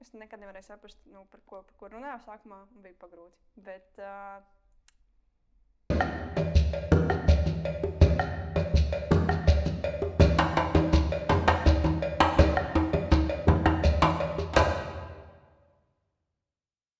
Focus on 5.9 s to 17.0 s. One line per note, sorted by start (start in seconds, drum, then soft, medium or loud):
6.00 bombo rim medium
6.00 shekere soft
6.37 cowbell soft
6.37 djembe slap medium
6.37 djembe tone medium
6.37 high conga medium
6.37 shekere soft
6.55 bombo low loud
6.55 shekere medium
6.73 cowbell soft
6.92 high conga medium
6.92 djembe bass medium
6.92 low conga medium
6.92 shekere soft
7.10 bombo rim medium
7.10 djembe slap medium
7.10 djembe tone medium
7.10 high conga soft
7.10 shekere soft
7.28 bombo rim soft
7.28 bombo low loud
7.28 cowbell soft
7.28 shekere medium
7.46 djembe slap soft
7.46 high conga medium
7.46 shekere soft
7.65 cowbell medium
7.84 djembe slap medium
7.84 djembe tone medium
8.01 bombo low loud
8.01 cowbell medium
8.01 high conga medium
8.01 djembe bass medium
8.01 low conga medium
8.01 shekere medium
8.19 bombo rim medium
8.19 shekere soft
8.56 cowbell medium
8.56 djembe slap medium
8.56 djembe tone medium
8.56 high conga medium
8.56 shekere soft
8.74 bombo low loud
8.74 shekere medium
8.93 cowbell medium
9.11 high conga medium
9.11 djembe bass medium
9.11 low conga medium
9.11 shekere soft
9.29 bombo rim medium
9.29 djembe slap medium
9.29 djembe tone medium
9.29 shekere soft
9.47 bombo rim soft
9.47 bombo low loud
9.47 cowbell medium
9.47 shekere medium
9.66 djembe slap soft
9.66 high conga medium
9.66 shekere soft
9.84 cowbell medium
10.02 djembe slap medium
10.02 djembe tone medium
10.20 bombo low loud
10.20 cowbell medium
10.20 high conga medium
10.20 low conga medium
10.20 djembe bass medium
10.20 shekere medium
10.38 bombo rim medium
10.38 djembe slap loud
10.38 shekere soft
10.57 djembe slap medium
10.75 cowbell medium
10.75 djembe slap medium
10.75 djembe tone medium
10.75 high conga medium
10.75 shekere soft
10.93 bombo low loud
10.93 djembe tone medium
10.93 shekere medium
11.12 cowbell medium
11.29 djembe slap medium
11.29 high conga medium
11.29 low conga medium
11.29 djembe bass medium
11.29 shekere soft
11.48 bombo rim medium
11.48 djembe slap medium
11.48 djembe tone medium
11.48 high conga soft
11.48 shekere soft
11.66 bombo low loud
11.66 cowbell medium
11.66 djembe tone medium
11.66 shekere medium
11.84 djembe slap soft
11.84 high conga medium
11.84 djembe tone medium
11.84 shekere soft
12.02 cowbell medium
12.20 djembe slap loud
12.20 djembe slap medium
12.20 djembe tone medium
12.38 bombo low loud
12.38 cowbell medium
12.38 djembe tone loud
12.38 high conga medium
12.38 djembe bass medium
12.38 low conga medium
12.38 shekere medium
12.57 bombo rim medium
12.57 djembe slap soft
12.75 djembe slap soft
12.75 djembe tone loud
12.93 bombo rim soft
12.93 cowbell medium
12.93 djembe slap medium
12.93 high conga medium
12.93 djembe tone medium
13.12 bombo rim soft
13.12 bombo low loud
13.12 djembe tone loud
13.12 shekere medium
13.29 cowbell medium
13.47 bombo rim soft
13.47 djembe tone loud
13.47 high conga medium
13.47 djembe bass medium
13.47 low conga medium
13.66 bombo rim medium
13.66 djembe slap medium
13.66 djembe tone loud
13.66 high conga soft
13.66 djembe tone medium
13.84 bombo rim soft
13.84 bombo low loud
13.84 cowbell medium
13.84 djembe slap soft
13.84 shekere medium
14.02 bombo rim soft
14.02 djembe slap soft
14.02 djembe slap loud
14.02 high conga medium
14.02 shekere soft
14.20 bombo rim soft
14.20 cowbell medium
14.38 djembe slap medium
14.38 djembe tone medium
14.38 shekere soft
14.56 bombo low medium
14.56 cowbell medium
14.56 djembe slap loud
14.56 low conga medium
14.56 djembe bass medium
14.56 shekere medium